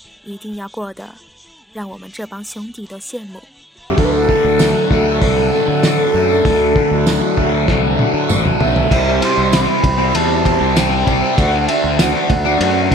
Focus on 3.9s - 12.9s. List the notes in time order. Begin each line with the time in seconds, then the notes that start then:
Already playing: F#3 A3 D4 A4 F#5
3.98 D2 D3 A4, kick, open hi-hat
4.05 B4
4.13 A4
4.29 D3, kick
4.44 D2
4.59 F#3, snare, open hi-hat, tambourine
4.90 D2 A3 A4, kick, snare
5.21 C2 D3, kick, open hi-hat
5.53 F#3
5.68 D3
5.83 D3, snare, open hi-hat, tambourine
6.14 F#2 A3
6.45 D2 D3, kick, open hi-hat
6.76 D3, kick
6.91 D2
7.07 F#3, snare, open hi-hat, tambourine
7.37 D2 A3, kick
7.68 C2 D3, kick, snare
7.99 F#3, high tom
8.14 D3
8.29 A1 D3, mid tom, tambourine
8.45 mid tom
8.60 B1 A3 E5, floor tom
8.76 floor tom
8.90 C2 C3 G3 C4 E4 G4 C5, kick, crash
9.21 C3 G3 C4 C6, ride
9.37 C2
9.51 C3 G3 C4 B5, snare, ride, tambourine
9.62 C6
9.66 G3 C4 B5
9.83 C2, muted distorted electric guitar stroke, kick, ride
9.97 G3 C4
10.15 E2 A5, ride
10.44 C3 G3 C4, kick, ride
10.59 C2 G3 C4
10.75 C3 G3 C4 G5, snare, ride, tambourine
10.90 G3 C4
11.06 C2 C3 G3 C4, kick, ride
11.22 G3 C4
11.37 D2 D3 A3 D4 F#4 A4 F#5, kick, ride
11.68 D3 A3 D4 E5, ride
11.84 D2
11.98 D3 A3 D4 F#5, snare, ride, tambourine
12.13 A3 D4, snare
12.30 D2, muted distorted electric guitar stroke, kick, snare, ride
12.45 A3 D4
12.60 F#2, ride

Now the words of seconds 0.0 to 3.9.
一定要过得让我们这帮兄弟都羡慕。